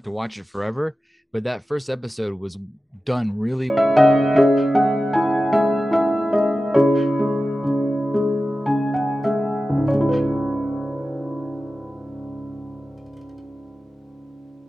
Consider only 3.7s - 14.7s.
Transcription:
Already playing: C#3 G#3 E4 C#5
3.77 E5
3.97 C#3 D#5 F#5
4.35 C#3 G#4 C#5 E5
4.74 G#3 F#5
5.13 E4 G#5
5.52 G#3 E5
5.91 E4 E5
6.33 G#3 D#5
6.74 C#3 E4 G#4 C#5
7.19 G#3
7.64 C#3
8.14 G#3
8.66 C#3 G#5
8.94 F#5
9.24 G#3 E5
9.69 C#2
9.77 G#2
9.85 C#3 C#5
9.93 G#3
10.01 E4
10.09 B4

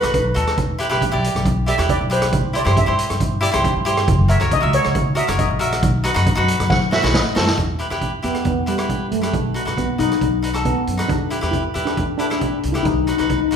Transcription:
Already playing: B4
0.02 B1 D#4 F#4 B4, cross-stick, closed hi-hat
0.14 B1 B4, kick, closed hi-hat
0.34 D#2 D#4 F#4 A4, closed hi-hat
0.47 cross-stick, closed hi-hat
0.58 E2, kick, closed hi-hat
0.79 E4 G4 B4, closed hi-hat
0.89 B1 E4 G4 B4, cross-stick, closed hi-hat
1.02 kick, closed hi-hat
1.12 B1 E4 G4 D5
1.24 closed hi-hat
1.35 B1, cross-stick, closed hi-hat
1.45 kick, closed hi-hat
1.66 E4 G4 D5 E5, closed hi-hat
1.78 E2 E4 G4 B4, cross-stick, closed hi-hat
1.89 D5, kick, closed hi-hat
2.01 B1
2.10 E4 G4 B4 C5, closed hi-hat
2.22 cross-stick, closed hi-hat
2.33 C2, kick, closed hi-hat
2.53 E4 G4 C5 D5, closed hi-hat
2.65 G2 E4 G4 C5, cross-stick, closed hi-hat
2.77 E5, kick, closed hi-hat
2.86 G2 E4 G4 C5
2.99 closed hi-hat
3.10 G2, cross-stick, closed hi-hat
3.20 kick, closed hi-hat
3.41 E4 G4 D5, closed hi-hat
3.52 C2 E4 G4 C5, cross-stick, closed hi-hat
3.64 kick, closed hi-hat
3.77 G2
3.85 E4 G4 C5, closed hi-hat
3.97 cross-stick, closed hi-hat
4.08 F#1, kick, closed hi-hat
4.28 F#4 A#4 C#5 E5, closed hi-hat
4.40 C#2 F#4 A#4 C#5, cross-stick, closed hi-hat
4.51 D#5, kick, closed hi-hat
4.61 C#2 F#4 A#4 E5
4.73 C#5, closed hi-hat
4.84 C#2, cross-stick, closed hi-hat
4.95 kick, closed hi-hat
5.15 F#4 A#4 D#5 E5, closed hi-hat
5.27 F#1 F#4 A#4 C#5, cross-stick, closed hi-hat
5.39 D#5, kick, closed hi-hat
5.50 A#1
5.59 F#4 A#4 E5, closed hi-hat
5.72 cross-stick, closed hi-hat
5.83 B1, kick, closed hi-hat
6.04 D#4 F#4 B4, closed hi-hat
6.14 F#2 D#4 F#4 B4, cross-stick, closed hi-hat
6.26 kick, closed hi-hat
6.35 F#2 D#4 F#4 B4
6.48 closed hi-hat
6.60 F#2, cross-stick, closed hi-hat
6.70 F#5, kick, snare
6.91 D#4 F#4 B4 E5, snare
7.02 B1 D#4 F#4 B4, snare
7.14 A2 D#5, kick, snare
7.35 F#2 D#4 F#4 A4, snare
7.47 snare
7.57 E2, kick, closed hi-hat
7.79 E4 G4 B4, closed hi-hat
7.90 E2 E4 G4 B4, cross-stick, closed hi-hat
8.01 kick, closed hi-hat
8.23 E2 B3 E4 G4 B4, closed hi-hat
8.34 cross-stick, closed hi-hat
8.45 E2 B3, kick, closed hi-hat
8.66 G3 E4 G4 B4, closed hi-hat
8.78 E4 G4 B4, cross-stick, closed hi-hat
8.89 kick, closed hi-hat
9.11 F#2 A3, closed hi-hat
9.21 E4 G4 B4, cross-stick, closed hi-hat
9.33 B1, kick, closed hi-hat
9.54 D#4 F#4 B4, closed hi-hat
9.65 B1 D#4 F#4 B4, cross-stick, closed hi-hat
9.77 B3, kick, closed hi-hat
9.98 B1 D#4 F#4 B4, closed hi-hat
10.11 cross-stick, closed hi-hat
10.21 B1, kick, closed hi-hat
10.42 D#4 F#4 B4, closed hi-hat
10.54 D#4 F#4 A4, cross-stick, closed hi-hat
10.65 B3, kick, closed hi-hat
10.87 F#2, closed hi-hat
10.97 D#4 F#4 B4, cross-stick, closed hi-hat
11.08 E2 D4, kick, closed hi-hat
11.30 E4 G4 B4, closed hi-hat
11.41 E2 E4 G4 B4, cross-stick, closed hi-hat
11.51 E4, kick, closed hi-hat
11.74 E2 E4 G4 B4, closed hi-hat
11.85 D4, cross-stick, closed hi-hat
11.97 E2, kick, closed hi-hat
12.18 D4 E4 G4 B4, closed hi-hat
12.26 D4 E4
12.31 D4 G4 B4, cross-stick, closed hi-hat
12.39 D4, kick, closed hi-hat
12.47 D4
12.54 D4
12.63 C2, closed hi-hat
12.72 E4 G4 B4, cross-stick, closed hi-hat
12.83 B1 D#4, kick, closed hi-hat
13.07 D#4 F#4 B4, closed hi-hat
13.17 B1 D#4 F#4 B4, cross-stick, closed hi-hat
13.25 D#4
13.30 D#4, kick, closed hi-hat
13.41 D#4
13.48 D#4 F#4, closed hi-hat

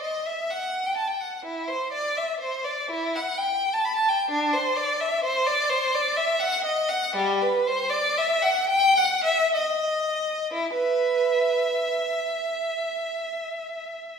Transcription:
0.02 D#5
0.26 E5
0.50 F#5
0.86 G5
0.97 A5
1.07 G5
1.20 F#5
1.45 E4
1.68 C5
1.92 D5
2.17 E5
2.40 C5
2.64 D5
2.91 E4
3.15 F#5
3.38 G5
3.73 A5
3.85 B5
3.95 A5
4.08 G5
4.30 D4
4.53 C5
4.76 D5
5.00 E5
5.24 C5
5.46 D5
5.70 C5
5.94 D5
6.16 E5
6.40 F#5
6.64 D#5
6.89 F#5
7.16 G3
7.42 B4
7.67 C5
7.89 D5
8.17 E5
8.42 F#5
8.69 G5
8.98 F#5
9.24 E5
9.54 D#5
10.53 E4
10.73 B4 E5

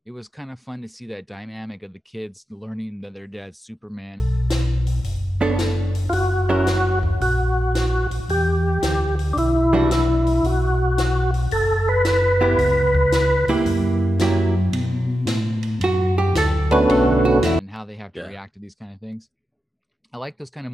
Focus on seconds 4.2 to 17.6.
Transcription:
Already playing: B1
4.50 snare, closed hi-hat
4.87 open hi-hat
5.04 F#1, open hi-hat
5.41 B3 D4 A4 C#5
5.59 snare, closed hi-hat
5.95 open hi-hat
6.09 F#1 F4 F#4, open hi-hat
6.49 F#3 C#4 E4 A#4
6.67 snare, closed hi-hat
7.03 kick
7.21 A#1 F#4, open hi-hat
7.75 snare, closed hi-hat
8.11 A#1, open hi-hat
8.29 E2 G4, open hi-hat
8.83 D2, snare, closed hi-hat
9.19 open hi-hat
9.33 B1 D4
9.37 E4, open hi-hat
9.73 E3 G3 D4 F#4
9.91 E4, snare, closed hi-hat
10.27 open hi-hat
10.43 B1 F#4, open hi-hat
10.98 snare, closed hi-hat
11.34 open hi-hat
11.51 F#1 A4, open hi-hat
11.89 B4
12.05 snare, closed hi-hat
12.41 B3 E4 G4
12.58 C#2, open hi-hat
12.94 kick
13.12 snare, closed hi-hat
13.47 C#2 A#3 E4 G4, open hi-hat
13.65 F#2, open hi-hat
14.19 F#3 A#3 E4 G4, snare, closed hi-hat
14.73 B2, ride
15.26 A2, snare, hi-hat pedal, ride
15.63 ride
15.81 F#2 F#4, ride
16.18 G4
16.35 D2 A4, snare, hi-hat pedal, ride
16.71 D3 A3 B3 C#4 F#4 B4, ride
16.89 B1 A4, ride
17.25 F#4
17.42 E2 E4, snare, hi-hat pedal, ride

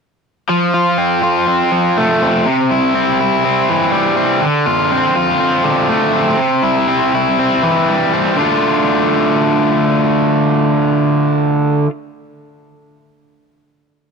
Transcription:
0.49 F3
0.74 F4
0.98 C4
1.23 F4
1.47 C4
1.72 F3
1.97 A3
2.22 C4
2.46 C3
2.71 E4
2.95 C4
3.21 E4
3.45 C4
3.69 E3
3.92 G3
4.17 C4
4.41 D3
4.66 F4
4.91 C4
5.15 F4
5.40 C4
5.64 D3
5.89 A3
6.13 C4
6.37 C3
6.63 E4
6.88 C4
7.15 E4
7.39 C4
7.63 E3
7.88 G3
8.14 C4
8.36 D3 A3 D4 F4

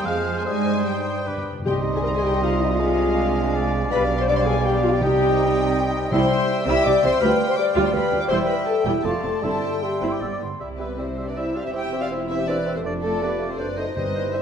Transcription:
Already playing: C5
0.05 F2 F3 G#3 C4 G#4 F5 F6
0.36 G#3 G#5
0.46 G2 G3 G#3 D#4 C5 G#5 D#6
0.85 G3 G5
1.26 G2 D4 B4 D6
1.35 G2
1.43 G2
1.52 G2
1.59 G2
1.65 C2 C3 G3 D#4 G4 D#5 G5 C6
1.96 G#4 G#5
2.04 A#4 A#5
2.15 G#4 G#5
2.23 G4 G5
2.42 F4 F5
2.61 D#4 D#5
2.70 F4 F5
2.78 G#3 D4 F5 G#5
3.56 D5
3.90 B1 B2 G3 D4 B4 F5 B5
4.19 C5 C6
4.28 G3 D4 D5 F5 D6
4.37 C5 C6
4.46 G#4 G#5
4.64 G3 D4 G4 F5 G5
4.83 F4 F5
4.93 G4 G5
5.01 C2 C3 G3 D#4 D#5 G5
6.12 C2 C3 G3 E4 C5 E5 G5 C6
6.67 C2 C3 G3 E4 E5 E6
6.85 C2 C3 G3 D5 D6
7.03 C2 C3 G3 C4 C5 C6
7.21 D2 G3 F4 B4 F5 G5 B5
7.48 C5 C6
7.57 G3 D5 F5 G5 D6
7.76 D2 G3 F4
7.85 C5 C6
7.92 D2 G3 B3 B4 F5 G5 B5
8.12 D2 G3 D4
8.20 D5 D6
8.29 E1 E2 G3 E4 C5 E5 G5 C6
8.46 B4 B5
8.66 A4 A5
8.85 E1 E2 G3 E4 G4 G5
9.04 F1 F2 A3 C4 F4 D5 F5 A5 C6
9.23 F1 F2 C4 A4 A5
9.41 G1 G2 G3 C4 E4 A4 E5 G5 A5 C6
9.81 G3 G4 E5 G5 C6
10.01 G1 G2 C4 E4
10.12 D6
10.20 G1 G2 G3 B3 D5 E6
10.32 D6
10.40 G1 G2 B3 C6
10.60 C2 C3 G3 C4 E4 G4 E5
10.78 G3 B3 C4 G4 B4 E5
10.98 G3 C4 E4 G4 C5 E5
11.18 G3 C4 G4 E5
11.26 D4 B4 D5
11.37 G3 E4 C5 E5
11.55 G3 C4 F4 G4 D5 E5 F5
11.65 E4 C5 E5
11.73 E1 E2 C4 E4 G4 E5 G5
11.93 C4 G4 E5
12.00 F4 D5 F5
12.12 C4 E4 E5
12.29 C4 E4 G4 C5 E5
12.48 C4 D4 E4 B4 D5 E5
12.66 C4 G4 E5
12.75 C4 A4 C5
12.84 F1 F2 A3 D4 F4 D5
13.02 A3 F4 A4 D5
13.21 A3 B3 D4 G4 B4 D5
13.39 A3 F4 D5
13.49 C4 A4 C5
13.58 F#1 F#2 A3 C4 D4 F#4 B4 C5 D5
13.77 A3 D#4 C5 D#5
13.95 G1 G2 G3 C4 D#4 G4 B4 C5 D#5
14.15 G3 E4 C5
14.33 G3 C4 E4 C5 E5

